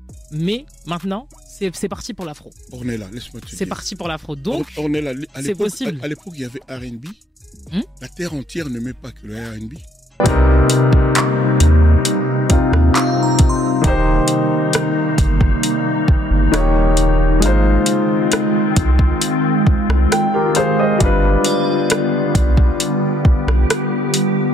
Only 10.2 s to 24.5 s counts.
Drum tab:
HH |x-x-x-x-x-x-x-x-|x-x-x-x-x---x-x-|x-x-x-x-x---x-x-|x-x-x-x-x---x-x-|
CP |----x-------x---|----------------|----------------|----------------|
SD |-----------r----|----r-------r---|----r------rr---|----r------rr---|
BD |o--o------o---o-|o-----oo--o-----|------oo--o-----|o-----oo--o-----|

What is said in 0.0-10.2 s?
Mais maintenant, c'est parti pour l'afro. Ornella, laisse-moi te dire. C'est parti pour l'afro. Donc, Or- Ornella, c'est possible. À, l'époque, il y avait R&B. Hmm? La terre entière n'aimait pas que le R&B.